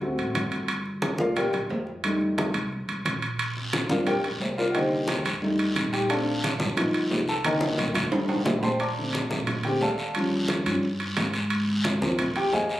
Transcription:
Already playing: D2
0.01 A3 C4 F#4, high conga
0.18 A1, high conga, high timbale
0.35 G1, high conga, high timbale
0.52 high timbale
0.68 high conga, high timbale
0.86 high conga
1.02 high conga, high timbale
1.18 D2 A3 A#3 F4 A#4 D5 F5, high conga
1.36 G4 A#4 D5 G5, high conga, low conga, high timbale
1.53 high conga, low conga, high timbale
1.70 F2, high conga, low timbale
1.87 high conga
2.04 G3 A3 D#4, high conga, high timbale
2.21 high conga
2.38 high conga, high timbale
2.54 C2, high conga, high timbale
2.72 high conga
2.88 C2, high conga, high timbale
3.05 A#1, high conga, high timbale
3.22 high timbale
3.39 high conga, high timbale, long guiro
3.57 high conga
3.73 high conga, high timbale, short guiro
3.90 F2 G3 C4 D4 F4 A#4 D5 F5, high conga, short guiro
4.07 G4 A#4 D5 G5, high conga, low conga, high timbale, long guiro
4.24 high conga, low conga, high timbale
4.40 C2, high conga, low timbale, short guiro
4.58 F4 A#4 D5 F5, high conga, short guiro
4.70 D#3 F#5
4.74 D3 A#3 G4 C5 D#5 G5, high conga, high timbale, long guiro
4.91 high conga
5.08 high conga, high timbale, short guiro
5.25 F2, high conga, high timbale, short guiro
5.41 G3 A3 D#4, high conga, long guiro
5.58 high conga, high timbale
5.75 A#1, high conga, high timbale, short guiro
5.93 G4 G5, high timbale, short guiro
6.09 A3 C4 D4 A4 D5 F5 A5, high conga, high timbale, long guiro
6.27 high conga
6.43 high conga, high timbale, short guiro
6.60 G1, high conga, short guiro
6.77 F3 B3 D#4, high conga, low conga, high timbale, long guiro
6.94 high conga, high timbale
7.10 C2, high conga, low timbale, short guiro
7.28 A4 A5, high conga, short guiro
7.45 D3 D#3 A#3 A#4 D#5 G5 A#5, high conga, high timbale, long guiro
7.61 high conga
7.78 low conga, high timbale, short guiro
7.94 F2, low conga, high timbale, short guiro
8.12 D#3 G3 A3 D4, high timbale, long guiro
8.28 C2, low conga, high timbale
8.45 A#1, low conga, low timbale, short guiro
8.59 B5, low conga, low timbale, short guiro
8.63 C5 G5 A5 C6
8.80 D5 A5 A#5 D6, high conga, high timbale, long guiro
8.97 D3 A3 C4, high conga
9.13 high conga, high timbale, short guiro
9.31 A#2, high conga, short guiro
9.47 high conga, low conga, high timbale, long guiro
9.63 D3 A3 C4 G4 G5, high conga, high timbale
9.81 D#2 A4 D5 F5 A5, high conga, low timbale, short guiro
9.98 high conga, short guiro
10.15 F3 G3 C#4, high conga, high timbale, long guiro
10.32 high conga
10.48 high conga, high timbale, short guiro
10.66 G2 F3 G3 C#4, high conga, high timbale, short guiro
10.83 high conga, long guiro
11.00 high conga, high timbale
11.17 G#2, high conga, high timbale, low timbale, short guiro
11.34 high timbale, short guiro
11.50 high conga, high timbale, long guiro
11.68 high conga
11.84 high conga, high timbale, short guiro
12.01 D#2 F3 A#3 C4, high conga, short guiro
12.19 high conga, low conga, high timbale, long guiro
12.36 G4 G5, high conga, high timbale
12.52 F2 G#4 D#5 F5 G#5, high conga, low timbale, short guiro
12.69 high conga, short guiro

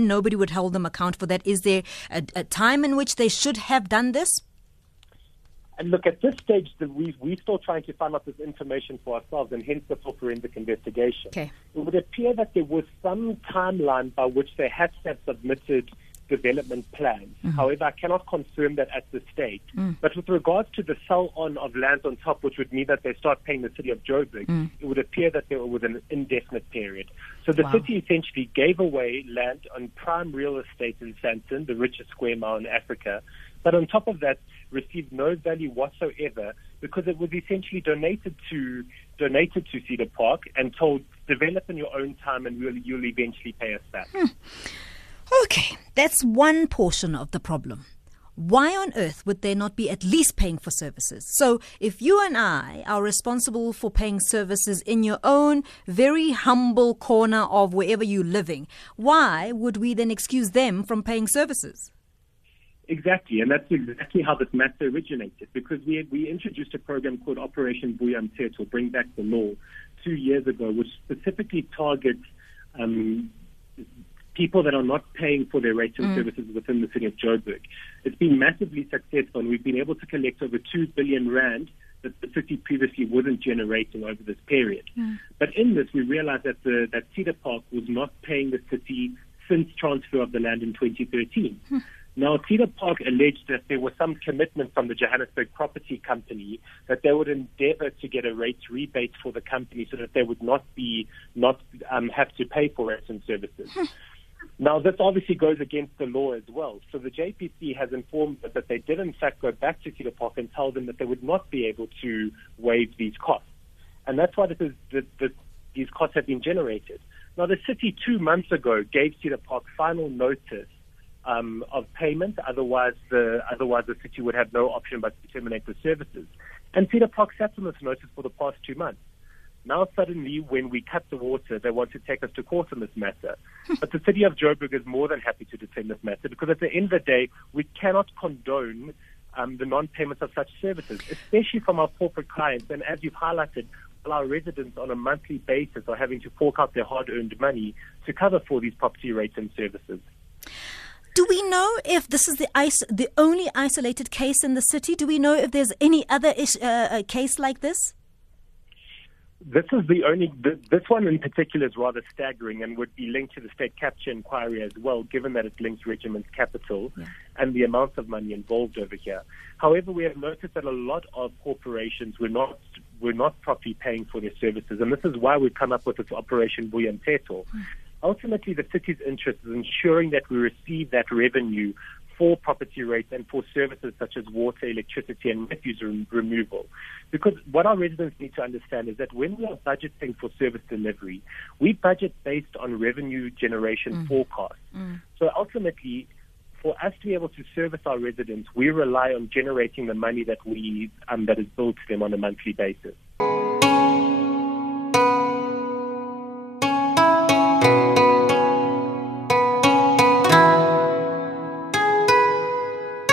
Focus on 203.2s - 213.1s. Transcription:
Already playing: G#3 B3 C#4
203.62 C#4
204.94 B3
206.62 C#4
206.97 E4
207.29 C#4
207.61 B2 B3
207.96 B3
208.29 C#4
209.30 B3
209.63 C#4
209.99 B3
210.24 F#4
210.29 E3 E4
211.74 G#4
212.08 B4
213.09 C#5

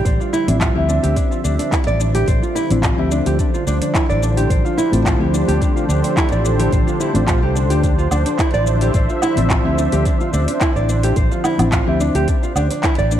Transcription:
Already playing: D3 G3 D4 G4 E5
0.02 A1 F3 C5, kick, open hi-hat
0.06 shaker
0.15 C5
0.20 F4, shaker
0.33 E4, shaker
0.47 A1 F3 C4 D4 E4, open hi-hat, shaker
0.61 F4, kick, clap, open hi-hat, shaker
0.74 D2 F3 C4 G4
0.78 E5
0.89 D4, shaker
1.03 D2 G4, open hi-hat, shaker
1.16 D4, kick, open hi-hat, shaker
1.31 F4, shaker
1.44 D2 D4, shaker
1.59 D4, open hi-hat, shaker
1.72 E4, kick, clap, open hi-hat, shaker
1.87 A1 D5, shaker
2.00 D4, shaker
2.15 G4, open hi-hat, shaker
2.28 A1 C5, kick, open hi-hat, shaker
2.42 F4, shaker
2.55 E4, shaker
2.70 A1 F3 C4 D4 E4, open hi-hat, shaker
2.83 F4, kick, clap, open hi-hat, shaker
2.97 D2 F3 C4 G4 E5
3.11 D4, shaker
3.26 D2 G4, open hi-hat, shaker
3.39 D4, kick, open hi-hat, shaker
3.54 F4, shaker
3.67 D2 D4, shaker
3.82 D4, open hi-hat, shaker
3.95 E4, kick, clap, open hi-hat, shaker
4.09 A1 D5, shaker
4.22 D4, shaker
4.37 G4, open hi-hat, shaker
4.50 A1 C5, kick, open hi-hat, shaker
4.55 G4
4.65 F4, shaker
4.70 A4
4.78 E4, shaker
4.92 A1 A3 C4 D4 F4, open hi-hat, shaker
5.05 F4, kick, clap, open hi-hat, shaker
5.18 D2 A3 C4 G4
5.22 F3
5.33 D4, shaker
5.48 D2 G4, open hi-hat, shaker
5.61 D4, kick, open hi-hat, shaker
5.76 F4, shaker
5.89 D2 D4, shaker
6.04 D4, open hi-hat, shaker
6.17 E4, kick, clap, open hi-hat, shaker
6.32 A1 D5, shaker
6.45 D4, shaker
6.59 G4, open hi-hat, shaker
6.72 A1 C5, kick, open hi-hat, shaker
6.87 F4, shaker
7.00 E4, shaker
7.14 A1 A3 C4 D4 F4, open hi-hat, shaker
7.28 F4, kick, clap, open hi-hat, shaker
7.42 C2 G4
7.55 D4, shaker
7.70 D2 G4, open hi-hat, shaker
7.83 D4, kick, open hi-hat, shaker
7.98 F4, shaker
8.11 D2 D4, low woodblock, shaker
8.24 D4 E5, open hi-hat, shaker
8.39 E4, kick, clap, open hi-hat, shaker
8.54 A1 D5, shaker
8.67 D4, shaker
8.81 G4, open hi-hat, shaker
8.94 A1 C5, kick, open hi-hat, shaker
9.09 F4, shaker
9.22 E4, low woodblock, shaker
9.36 A1 F3 C4 D4 E4, open hi-hat, shaker
9.50 F4, kick, clap, open hi-hat, shaker
9.63 D2 F3 C4 G4 E5
9.78 D4, shaker
9.92 D2 G4, open hi-hat, shaker
10.05 D4, kick, open hi-hat, shaker
10.21 F4, shaker
10.33 D2 D4, shaker
10.48 D4, open hi-hat, shaker
10.61 E4, kick, clap, open hi-hat, shaker
10.76 A1 D5, shaker
10.89 D4, shaker
11.03 G4, open hi-hat, shaker
11.16 A1 C5, kick, open hi-hat, shaker
11.31 F4, shaker
11.44 E4, low woodblock, shaker
11.58 A1 F3 C4 D4 E4, open hi-hat, low woodblock, shaker
11.72 F4, kick, clap, open hi-hat, shaker
11.86 D2 F3 C4 G4 E5
12.00 D4, shaker
12.15 D2 G4, open hi-hat, shaker
12.28 D4, kick, open hi-hat, shaker
12.43 F4, shaker
12.56 D2 D4, low woodblock, shaker
12.71 D4, open hi-hat, shaker
12.83 E4, kick, clap, open hi-hat, shaker
12.98 A1 D5, shaker
13.11 D4, shaker

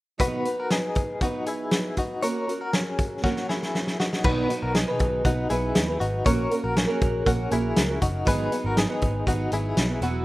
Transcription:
0.18 B2 D#3 F#3 B3 D#4 F#4 B4, kick, closed hi-hat
0.45 F#3 B3 D#4 B4, closed hi-hat
0.60 F#4 A#4
0.70 D#4 G#4, snare, closed hi-hat
0.95 kick, closed hi-hat
1.20 F#3 B3 D#4 F#4, kick, closed hi-hat
1.25 B4
1.46 E4 G#4, closed hi-hat
1.71 snare, closed hi-hat
1.97 D#4 F#4, kick, closed hi-hat
2.22 A#3 C#4 F#4 A#4 C#5, closed hi-hat
2.47 C#4 F#4 A#4, closed hi-hat
2.61 F#4 A#4
2.73 C#4 G#4, snare, closed hi-hat
2.98 kick, closed hi-hat
3.22 A#3 C#4 F#4 A#4, kick, snare
3.36 snare
3.49 E4 G#4, snare
3.63 snare
3.75 snare
3.87 snare
4.00 D#4 F#4, snare
4.13 snare
4.23 B1 B2 D#3 F#3 B3 D#4 F#4 B4, kick, crash
4.49 F#3 B3 D#4 B4, closed hi-hat
4.63 B1 F#4 A#4
4.75 D#4 G#4, snare, closed hi-hat
4.88 B2 D#3 F#3 B3 D#4 B4
4.99 B1, kick, closed hi-hat
5.25 B1 F#3 B3 D#4 F#4 B4, kick, closed hi-hat
5.49 B1 F#3 B3 D#4 E4 G#4 B4, closed hi-hat
5.75 D#2, snare, closed hi-hat
5.88 F#3 B3 D#4 B4
6.00 G#1 D#4 F#4, closed hi-hat
6.25 A#1 A#3 C#4 F#4 A#4 C#5, kick, closed hi-hat
6.51 A#3 C#4 F#4 A#4, closed hi-hat
6.64 A#1 F#4 A#4
6.77 C#4 G#4, snare, closed hi-hat
6.87 A#3 C#4 F#4 A#4
7.01 A#1, kick, closed hi-hat
7.25 A#1 A#3 C#4 F#4 A#4, kick, closed hi-hat
7.51 A#1 A#3 C#4 E4 F#4 G#4 A#4, closed hi-hat
7.76 C#2, snare, closed hi-hat
7.89 C#4 F#4 A#4
8.02 F#1 D#4 F#4, kick, closed hi-hat
8.25 G#1 G#2 D#3 F#3 B3 D#4 G#4 B4, kick, closed hi-hat
8.51 F#3 B3 D#4 G#4, closed hi-hat
8.64 G#1 F#4 A#4
8.77 D#4 G#4, snare, closed hi-hat
8.89 G#2 D#3 F#3 B3 D#4 G#4
9.02 G#1, kick, closed hi-hat
9.26 G#1 F#3 B3 D#4 F#4 G#4, kick, closed hi-hat
9.51 G#1 F#3 B3 D#4 E4 G#4, closed hi-hat
9.77 B1, snare, closed hi-hat
9.88 F#3 B3 D#4 G#4
10.01 E1 E3 F#3 B3 F#4 G#4, closed hi-hat

